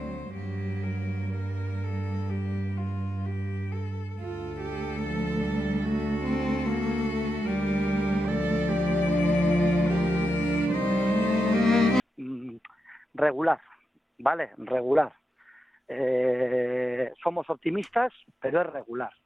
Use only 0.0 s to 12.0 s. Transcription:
Already playing: D2 F#3 C4 C5
0.34 G2 F#3 A#3 G4
0.84 A#4
1.32 G3 A#4
1.84 A4
2.30 G4
2.77 F4
3.26 G4
3.72 A4
4.16 D2 F4 A4
4.60 G4
5.00 F3 A4
5.41 G3
5.83 A3 F#4 A4
6.23 C4
6.66 A#3 F#4
7.07 A3
7.45 D2 G3 G4 A#4
8.26 F3 A4 D5
8.69 G4
9.09 D4
9.50 F4
9.88 G4 A#4
10.31 D4
10.71 C2 G3 D#4 C5
11.12 A3
11.54 A#3 G4
11.94 C4

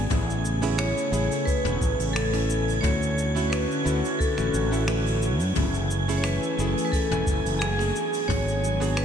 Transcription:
Already playing: G#5 G#6, downlifter
0.09 A1 C#3 A3 B3 C#4 E4 G#4, kick, mid tom, open hi-hat, cabasa
0.30 cabasa
0.45 cabasa
0.62 B3 C#4 E4 G#4, open hi-hat, cabasa
0.78 C#5, finger snap, open hi-hat, cabasa
0.98 cabasa
1.11 A1 B3 C#4 E4 G#4, open hi-hat, cabasa
1.31 open hi-hat, cabasa
1.45 B4, kick, open hi-hat, cabasa
1.64 E1 B3 C#4 E4 G#4, mid tom, cabasa
1.81 A1, kick, open hi-hat, cabasa
1.99 A1, open hi-hat, cabasa
2.13 A4, finger snap, open hi-hat, cabasa
2.33 B3 C#4 E4 G#5, finger snap, open hi-hat, cabasa
2.50 cabasa
2.68 open hi-hat, cabasa
2.81 D2 D3 A3 C#4 E4 F#4 C#5, kick, mid tom, open hi-hat, cabasa
3.03 cabasa
3.18 cabasa
3.35 A3 C#4 E4 F#4, open hi-hat, cabasa
3.50 B4, finger snap, open hi-hat, cabasa
3.71 cabasa
3.84 D2 A3 C#4 E4 F#4, open hi-hat, cabasa
4.05 open hi-hat, cabasa
4.19 A4, kick, open hi-hat, cabasa
4.37 A1 A3 C#4 E4 F#4, finger snap, cabasa
4.54 A1, open hi-hat, cabasa
4.71 A3 C#4 E4 A4, open hi-hat, cabasa
4.87 A3 C#4 E4 B4, finger snap, open hi-hat, cabasa
5.06 open hi-hat, cabasa
5.22 cabasa
5.39 F#2, open hi-hat, cabasa
5.55 F#1 E3 A3 C#4 E4 G#4 G#5, kick, mid tom, open hi-hat, cabasa
5.74 cabasa
5.91 cabasa
6.08 A3 C#4 E4 G#4, open hi-hat, cabasa
6.17 C#5
6.24 B4, finger snap, open hi-hat, cabasa
6.43 cabasa
6.58 F#1 A3 C#4 E4 G#4, open hi-hat, cabasa
6.77 open hi-hat, cabasa
6.85 B4
6.92 A4, kick, open hi-hat, cabasa
7.10 E1 A3 C#4 E4 G#5, mid tom, cabasa
7.26 F#1, kick, open hi-hat, cabasa
7.45 F#1, open hi-hat, cabasa
7.59 G#4, finger snap, open hi-hat, cabasa
7.77 B3 D4 F#4 G#4, finger snap, open hi-hat, cabasa
7.94 F#3 B3, cabasa
8.14 open hi-hat, cabasa
8.28 G#1 B3 D4 F#4 G#4 C#5, kick, mid tom, open hi-hat, cabasa
8.48 cabasa
8.64 cabasa
8.80 B3 D4 F#4 G#4, open hi-hat, cabasa
8.97 B4, finger snap, open hi-hat, cabasa

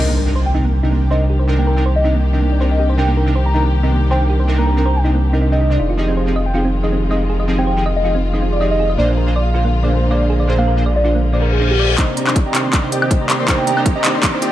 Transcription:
Already playing: C3 C4
0.00 C2 D#3 A#3 C4 D4 D#4 G4 A#4 D#5, impact
0.08 A#3
0.17 A#4
0.26 C3 C4 D4 D#4 A#4
0.36 C5
0.46 G5
0.54 C3 C4 D4 D#4 A#4
0.65 A#3
0.83 C3 C4 D4 D#4 A#4
0.92 A#3
1.10 C3 C4 D4 D#4 A#4 C5 D#5
1.30 G4
1.39 C5
1.47 C3 C4 D4 D#4 A#4
1.58 A#3 G5
1.67 A#4
1.76 C3 C4 D4 D#4 A#4
1.86 C5
1.96 D#5
2.03 C3 C4 D4 D#4 A#4
2.15 A#3
2.32 C3 C4 D4 D#4 A#4
2.42 A#3
2.52 D5
2.60 C3 C4 D4 D#4 A#4 C5
2.71 D#5
2.79 G4
2.89 C5
2.97 C3 C4 D4 D#4 A#4 G5
3.08 A#3
3.17 A#4
3.26 C3 C4 D4 D#4 A#4
3.36 C5
3.46 A#5
3.54 C3 C4 D4 D#4 A#4
3.64 A#3
3.82 C3 C4 D4 D#4 A#4
3.92 A#3
4.10 C3 C4 D4 D#4 A#4 C5 G5
4.30 G4
4.40 C5
4.47 C3 C4 D4 D#4 A#4
4.58 A#3 A#5
4.67 A#4
4.76 C3 C4 D4 D#4 A#4
4.86 C5
4.96 G5
5.04 C3 C4 D4 D#4 A#4
5.15 A#3
5.33 C3 C4 D4 D#4 A#4
5.42 D#4
5.51 C3 C4 D4 D#4 A#4 D#5
5.61 D#4
5.70 C3 C4 D4 D#4 A#4 D5
5.79 F1 D#3 G#3 D#4 F4
5.90 F4
5.97 F3 C4 D#4 G4 G#4 D#5
6.08 C4
6.17 C5
6.26 F3 C4 D#4 G4 G#4
6.36 D#5
6.46 G5
6.54 F3 C4 D#4 F4 G4 G#4
6.65 C4
6.82 F3 C4 D#4 G4 G#4 D#5
6.92 C4
7.10 F3 C4 D#4 G4 G#4 D#5
7.30 G#4
7.40 D#5
7.48 F3 C4 D#4 G4 G#4
7.58 C4 G5
7.67 C5
7.76 F3 C4 D#4 G4 G#4
7.86 D#5
7.96 D#5
8.04 F3 C4 D#4 F4 G4 G#4
8.15 C4
8.33 F3 C4 D#4 G4 G#4 D#5
8.42 C4
8.52 D5
8.60 F3 C4 D#4 G4 G#4 D#5
8.71 D#5
8.80 G#4
8.90 D#5
8.97 A#1 A#2 D3 G#3 A#3 D4 G#4 C5 D5
9.09 A#3
9.17 A#4
9.26 A#2 A#3 D4 G#4 C5
9.36 D5
9.46 F5
9.54 A#2 A#3 D4 F4 G#4 C5
9.65 A#3
9.82 A#2 A#3 D4 G#4 C5 D5
9.92 A#3
10.10 A#2 A#3 D4 G#4 C5 D5
10.30 G#4
10.40 D5
10.47 A#2 A#3 D4 G#4 C5
10.58 A#3 F5
10.67 A#4
10.76 A#2 A#3 D4 G#4 C5
10.86 D5
10.96 D5
11.03 A#2 A#3 D4 F4 G#4 C5
11.15 A#3
11.23 reverse cymbal
11.32 A#2 A#3 D4 G#4 C5 D5
11.42 A#4
11.52 G#4
11.60 A#2 A#3 D4 G#4 C5
11.71 G4
11.79 D5
11.89 D5
11.97 C3 D#3 A#3 C4 D4 D#4 G4 C5 D5 D#5 A#5, kick, clap, closed hi-hat, riser
12.17 C4 G4 D5 D#5 A#5, closed hi-hat
12.26 C3 A#3 C4 D4 D#4 G4 C5 D5 D#5 A#5, clap, high woodblock
12.36 kick, closed hi-hat
12.46 C4 G4 D5 D#5 G5 A#5
12.53 C3 A#3 D4 D#4 C5, clap, closed hi-hat
12.65 C4 G4 D5 D#5 C6
12.73 C4 G4 D5 D#5 A#5, kick, clap, closed hi-hat
12.82 C3 A#3 D4 D#4 C5
12.92 C4 G4 D5 D#5 G5, closed hi-hat
13.02 C4 G4 D5 D#5 G5, high woodblock
13.10 C3 A#3 D4 D#4 C5 D#5, kick, closed hi-hat
13.21 C4 G4 D5 D#5 A#5
13.30 clap, closed hi-hat
13.40 C4 G4 D5 D#5 C6
13.47 C3 A#3 C4 D4 D#4 G4 C5 D5 D#5 A#5, kick, clap, closed hi-hat
13.58 G5
13.67 C4 G4 D5 D#5 A#5, closed hi-hat
13.76 C3 A#3 C4 D4 D#4 G4 C5 D5 D#5 A#5, high woodblock
13.86 kick, closed hi-hat
13.95 C4 G4 D5 D#5 A#5
14.03 C3 A#3 D4 D#4 C5, clap, closed hi-hat
14.14 C4 G4 D5 D#5 C6
14.23 C4 G4 D5 D#5 A#5, kick, clap, closed hi-hat
14.32 C3 A#3 D4 D#4 C5
14.42 C4 G4 D5 D#5 G5, closed hi-hat

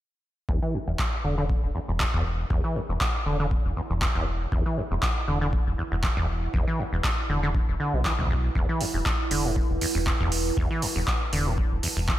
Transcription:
0.49 E1 E2 E4, kick
0.57 B4
0.62 E3
0.74 E2
0.87 E1 E2 F#5
0.95 E6
0.99 kick, clap
1.24 E1 D3
1.38 D3
1.50 kick
1.63 E1
1.75 E2
1.88 E1 E2
2.00 E2, kick, clap
2.14 E1 E2
2.50 E1 E2, kick
2.64 E3
2.76 E2
2.89 E1 E2
3.01 kick, clap
3.26 E1 D3
3.40 D3
3.51 kick
3.65 E1
3.76 E2
3.90 E1 E2
4.02 E2, kick, clap
4.15 E1 E2
4.52 E1 E2, kick
4.66 E3
4.77 E2
4.91 E1 E2
5.03 kick, clap
5.28 E1 D3
5.41 D3
5.53 kick
5.67 E1
5.78 E2
5.92 E1 E2
6.03 E2, kick, clap
6.17 E1 E2
6.54 E1 E2, kick
6.67 E3
6.79 E2
6.93 E1 E2
7.04 kick, clap
7.29 E1 D3
7.43 D3
7.55 kick
7.68 E1
7.80 D3
7.93 B1 B2
8.05 E3, kick, clap
8.19 B1 D2, kick
8.30 E2
8.55 E1 E2, kick
8.69 E3
8.81 E2, open hi-hat
8.94 E1 E2
9.02 A5
9.06 kick, clap
9.31 E1 D3, open hi-hat
9.45 A2
9.56 kick
9.70 E1
9.81 E2, open hi-hat
9.95 E1 E2
10.07 E2, kick, clap
10.20 E1 E2
10.32 open hi-hat
10.57 E1 E2, kick
10.71 E3
10.82 E2, open hi-hat
10.96 E1 E2
11.08 kick, clap
11.33 E1 D3, open hi-hat
11.46 A2
11.58 kick
11.72 E1
11.83 E2, open hi-hat
11.97 E1 E2
12.08 E2, kick, clap

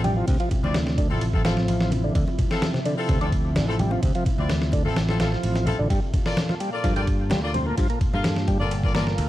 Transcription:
Already playing: A1 C3 F3 E4
0.04 G3, ride, high conga, low conga
0.17 F3
0.27 D2 C3, kick, ride, muted conga
0.40 F3, ride
0.51 kick, ride, low conga
0.63 D2 C4 E4 F4 D5, muted conga
0.74 snare, ride, high conga
0.87 snare
0.98 D3, kick, ride
1.10 A1 C4 E4 F4 A4, muted conga
1.21 ride
1.33 C4 E4 F4 A4, kick, high conga
1.45 F3 C4 E4 F4 A4, snare, ride, muted conga
1.57 snare
1.68 A1, ride
1.80 snare
1.91 ride, muted conga, high conga, low conga
2.04 D3
2.15 D2 D3, kick, ride
2.28 muted conga
2.39 kick, ride, low conga
2.51 C4 E4 F4 A4, snare
2.62 snare, ride, high conga
2.74 C3, snare, muted conga
2.85 D3, ride
2.98 C4 E4 F4 A4
3.09 D2 C3, kick, ride, muted conga
3.21 C4 D4 E4 F4 A4, ride, high conga
3.32 kick, ride
3.55 A1 D3, snare, ride, muted conga
3.68 C4 E4 F4 A4
3.79 G3, ride, high conga, low conga
3.91 F3, muted conga
4.03 D2 C3, kick, ride
4.15 F3, ride
4.25 kick, ride, low conga
4.38 D2 C4 E4 F4 D5, muted conga
4.49 snare, ride, high conga
4.62 snare
4.72 D3, kick, ride, muted conga
4.85 A1 C4 E4 F4 A4
4.96 snare, ride
5.08 C4 E4 F4 A4, snare, high conga
5.20 A1 F3 C4 E4 F4 A4, snare, ride, muted conga
5.32 snare
5.43 A1, ride
5.55 snare, muted conga
5.66 C4 E4 F4 A4, ride, high conga, low conga
5.79 A1 D3
5.90 G2 A#2 G3 F4 A4, kick, ride
6.13 kick, ride, muted conga, low conga
6.26 F4 A4 A#4 D5, snare
6.37 snare, ride, high conga
6.49 F3, snare, muted conga
6.60 G3, ride
6.73 F4 A4 A#4 D5
6.84 G2 F3, kick, ride
6.96 F4 G4 A4 A#4 D5, ride, muted conga, high conga
7.07 kick, ride
7.30 D2 G3, snare, ride, muted conga
7.43 F4 A4 A#4 D5
7.54 C4, ride, high conga, low conga
7.67 A#3
7.77 G2 F3, kick, ride, muted conga
7.90 A#3, ride
8.01 kick, ride, low conga
8.13 G2 F4 A4 A#4 F5, muted conga
8.24 snare, ride, high conga
8.36 snare
8.48 G3, kick, ride
8.60 G1 F4 A4 A#4 D5, muted conga
8.71 ride
8.84 F4 A4 A#4 D5, kick, high conga
8.95 A#3 F4 A4 A#4 D5, snare, ride, muted conga
9.07 snare
9.18 D2, ride

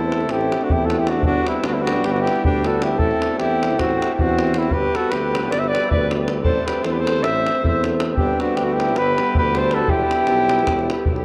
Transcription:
Already playing: E2 A3 C4 E4 A4
0.12 davul high
0.20 davul high
0.29 A1 E4 G4, davul high
0.41 davul high
0.52 davul high
0.61 D4 F#4, davul high
0.70 E2 E4 G4, davul low
0.85 F#4 A4
0.90 davul high
0.98 E4 G4
1.07 D4 F#4, davul high
1.23 G1 G3 B3 D4 F#4, davul low
1.47 C4 E4, davul high
1.64 D2 D4 F#4, davul high
1.73 C4 E4
1.82 D4 F#4
1.87 davul high
1.96 davul high
2.04 G1 D4 G4, davul high
2.11 D4 F#4
2.16 davul high
2.20 E4 G4
2.27 davul high
2.36 davul high
2.45 D2 D4 G4, davul low
2.64 F#4 A4, davul high
2.82 E4 G4, davul high
2.98 A1 A3 C4 E4 A4, davul low
3.11 davul high
3.22 davul high
3.38 E2 E4 G4, davul high
3.51 davul high
3.63 davul high
3.71 davul high
3.79 A1 C4 F#4, davul high, davul low
3.91 davul high
4.02 davul high
4.14 E4 G4
4.19 E2 C4 F#4, davul low
4.29 davul high
4.39 davul high
4.47 davul high
4.54 C4 E4, davul high
4.63 davul high
4.71 G1 G3 B3 G4 B4, davul low
4.95 F#4 A4, davul high
5.11 D2 G4 B4, davul high
5.35 davul high
5.43 davul high
5.51 G1 B4 D5, davul high
5.59 C5 E5
5.64 B4 D5, davul high
5.75 davul high
5.84 C5 E5, davul high
5.89 D2 B4 D5, davul low
6.11 davul high
6.28 davul high
6.43 A1 A3 C4 A4 C5, davul low
6.66 G4 B4, davul high
6.83 E2 A4 C5, davul high
6.92 G4 B4
6.98 A4 C5
7.07 davul high
7.16 davul high
7.23 A1 C5 E5, davul high
7.36 davul high
7.47 davul high
7.55 davul high
7.63 E2 E5, davul low
7.68 C5
7.84 davul high
8.00 davul high
8.15 G1 G3 B3 G4, davul low
8.19 D4
8.40 D4 F#4, davul high
8.56 D2 D4 G4, davul high
8.64 D4 F#4
8.73 E4 G4
8.80 davul high
8.89 davul high
8.96 G1 G4 B4, davul high
9.07 davul high
9.18 davul high
9.27 davul high
9.35 D2 G4 B4, davul low
9.55 A4 C5, davul high
9.71 F#4 A4, davul high
9.88 E1 G3 B3 E4 G4, davul low
10.11 davul high
10.19 davul high
10.27 B1, davul high
10.49 davul high
10.59 davul high
10.67 E1, davul high, davul low
10.79 davul high
10.90 davul high
10.98 davul high
11.06 B1, davul low
11.16 davul high

